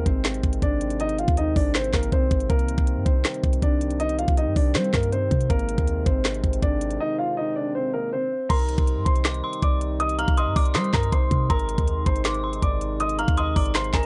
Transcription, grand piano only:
0.06 C4 C5
0.63 D4 D5
1.01 D#4 D#5
1.19 F4 F5
1.37 D#4 D#5
1.56 D4 D5
1.75 C4 C5
1.94 A#3 A#4
2.13 C4 C5
2.49 A#3 A#4
3.05 C4 C5
3.63 D4 D5
4.00 D#4 D#5
4.19 F4 F5
4.37 D#4 D#5
4.56 D4 D5
4.75 C4 C5
4.93 A#3 A#4
5.12 C4 C5
5.50 A#3 A#4
6.06 C4 C5
6.62 D4 D5
7.00 D#4 D#5
7.19 F4 F5
7.37 D#4 D#5
7.56 D4 D5
7.75 C4 C5
7.93 A#3 A#4
8.13 C4 C5
8.49 A#4 A#5
9.05 C5 C6
9.62 D5 D6
10.00 D#5 D#6
10.19 F5 F6
10.37 D#5 D#6
10.56 D5 D6
10.75 C5 C6
10.94 A#4 A#5
11.12 C5 C6
11.50 A#4 A#5
12.06 C5 C6
12.62 D5 D6
13.00 D#5 D#6
13.19 F5 F6
13.38 D#5 D#6
13.56 D5 D6
13.75 C5 C6
13.94 A#4 A#5

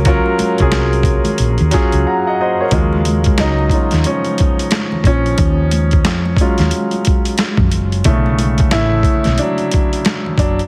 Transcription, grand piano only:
Already playing: F#3 C#4 F4 G#4 A#4
0.05 F#3 C#4 F4 A#4
0.59 F#3 C#4 F4 G#4
1.71 F#3 C#4 F4 G#4
2.07 F#5 A#5
2.27 D#5 F#5
2.41 C5 D#5
2.61 A#4 C#5
2.73 C#3 F#3 G#3 C#4 F4
3.40 F#3 D#4
3.73 F#3 G#3 C#4 F4
4.06 F3 C#4
5.07 F3 C#4
6.41 F#3 G#3 C#4 F4
8.05 C#3 D3 E3 A3 C#4
8.72 A3 E4
9.39 F#3 D4
10.39 F#3 D4

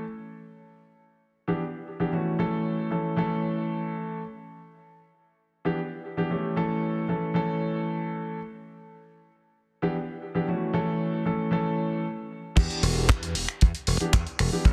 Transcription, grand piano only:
1.48 E3 B3 D4 G4
2.00 E3 B3 D4 G4
2.12 E3 A3 C#4 F#4
2.39 E3 A3 C#4 A4
2.90 E3 A3 C#4 A4
3.16 E3 A3 C#4 A4
5.65 E3 B3 D4 G4
6.17 E3 B3 D4 G4
6.30 E3 A3 C#4 G4
6.56 E3 A3 C#4 A4
7.08 E3 A3 C#4 A4
7.34 E3 A3 C#4 A4
9.82 E3 B3 D4 G4
10.35 E3 B3 D4 G4
10.48 E3 A3 C#4 F#4
10.73 E3 A3 C#4 A4
11.25 E3 A3 C#4 A4
11.51 E3 A3 C#4 A4
12.56 E3 B3 D4 G4
14.00 E3 B3 D4 G4
14.52 E3 B3 D4 G4
14.65 E3 A3

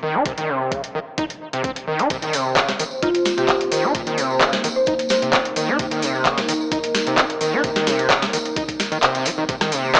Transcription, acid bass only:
0.03 D#3
0.15 D#4
0.26 C3
0.38 D#3
0.49 C3
0.72 C#3
0.95 D#3
1.18 D#4
1.53 C3
1.64 C4
1.87 D#3
1.99 D#4
2.10 C3
2.22 D#3
2.33 C3
2.56 C#3
2.68 C3
2.79 D#3
3.02 D#4
3.38 C3
3.49 C4
3.72 D#3
3.84 D#4
3.95 C3
4.07 D#3
4.18 C3
4.41 C#3
4.53 C3
4.64 D#3
4.87 D#4
5.22 C3
5.33 C4
5.56 D#3
5.68 D#4
5.79 C3
5.91 D#3
6.02 C3
6.26 C#3
6.38 C3
6.49 D#3
6.72 D#4
7.07 C3
7.18 C4
7.41 D#3
7.53 D#4
7.64 C3
7.76 D#3
7.87 C3
8.10 C#3
8.22 C3
8.33 D#3
8.56 D#4
8.92 D#3
9.03 C3
9.26 G3
9.38 D#3
9.49 C3
9.61 D#3
9.72 C3
9.95 C#3

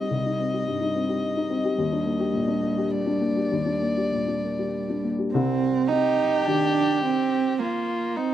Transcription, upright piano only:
Already playing: C2 G2 C4 D#4 G4
0.11 C2
0.26 D#4
0.39 C4
0.54 G4
0.68 G2
0.81 D#4
0.95 C4
1.09 G4
1.36 D#4
1.50 C4
1.64 G4
1.78 D#2
1.92 D4
2.05 A#3
2.20 G4
2.33 A#2
2.48 D4
2.62 A#3
2.77 G4
3.06 D4
3.20 A#3
3.36 G4
3.52 D#2
3.65 D4
3.82 A#3
3.97 G4
4.12 A#2
4.27 D4
4.44 A#3
4.59 G4
4.89 D4
5.03 A#3
5.19 G4
5.34 C2
5.91 C4
6.48 D#3 G4

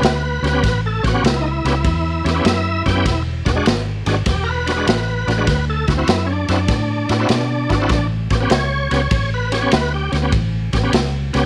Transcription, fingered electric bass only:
0.02 D2
0.42 D2
0.64 A1
1.04 A1
1.24 C#2
1.65 C#2
1.84 E2
2.25 E2
2.45 F#2
2.86 F#2
3.06 E1
3.46 E1
3.66 G#1
4.07 G#1
4.26 E1
4.87 A1
5.28 A1
5.47 D2
5.88 D2
6.08 F#2
6.49 F#2
6.69 A2
7.10 A2
7.29 B2
7.70 G#1
7.90 A1
8.31 A1
8.51 C#2
8.91 C#2
9.11 A1
9.72 D2
10.13 D2
10.33 A1
10.73 A1
10.93 C#2
11.35 C#2

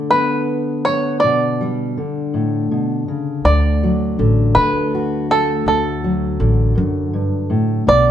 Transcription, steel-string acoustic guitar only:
Already playing: D3 A3
0.13 B3
0.88 B3
1.24 B2
1.61 G3
1.97 D3
2.34 A2
2.71 B2
3.08 C#3
3.46 D2
3.83 F#3
4.19 D3
4.56 A3
4.95 F#4
5.30 A3
5.67 D2
6.04 F#3
6.40 D3
6.75 F#2
7.13 G2
7.50 A2
7.87 B2

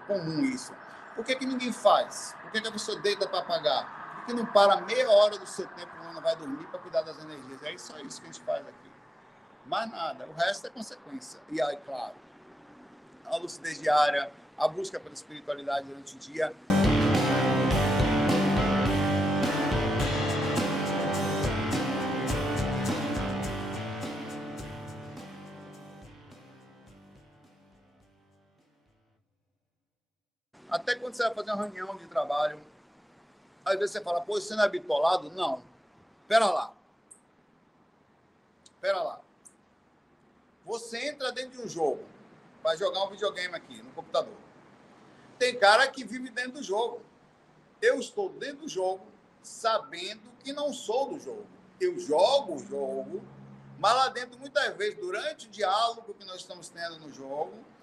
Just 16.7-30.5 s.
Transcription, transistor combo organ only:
Already playing: G4 D5 G5
17.12 G4 C5 G5
17.73 A4 D5 F#5
18.88 G4 D5 G5
19.46 A4 D5 F#5 A5
19.75 F#5
20.59 G4 D5 G5
21.76 G4 C5 G5
22.31 A4 D5 F#5
25.17 G4 D5 G5
26.28 G4 C5 G5
26.90 A4 D5 F#5
28.02 G4 D5 G5
28.57 A4 D5 F#5

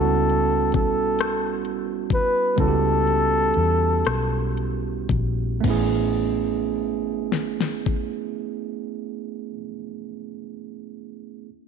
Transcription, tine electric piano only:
Already playing: G3 B3 C#4 E4 F#4
2.56 G3 B3 C#4 E4
2.61 F#4
2.68 G4
5.61 A3 B3
5.65 C#4 E4
5.70 G#4

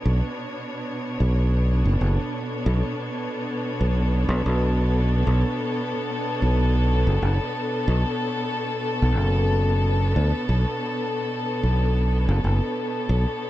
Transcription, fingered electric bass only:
0.05 B1
1.20 B1
1.85 F#1
2.01 F#1
2.66 B1
3.81 B1
4.29 B1
4.46 B1
5.27 B1
6.42 B1
7.07 F#1
7.22 F#1
7.88 B1
9.02 B1
9.18 F#1
10.16 D2
10.49 B1
11.63 B1
12.29 F#1
12.44 F#1
13.09 B1

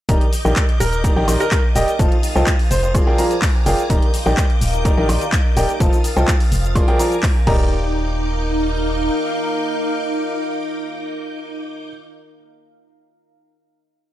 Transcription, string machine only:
0.09 D#5 D6 G6
1.99 F5 D#6 A6
2.95 G#5 A#5 D6
3.90 D#5 G6
5.80 F5 D#6 A6
6.75 G#5 A#5 D6
7.47 D#4 D6 G6

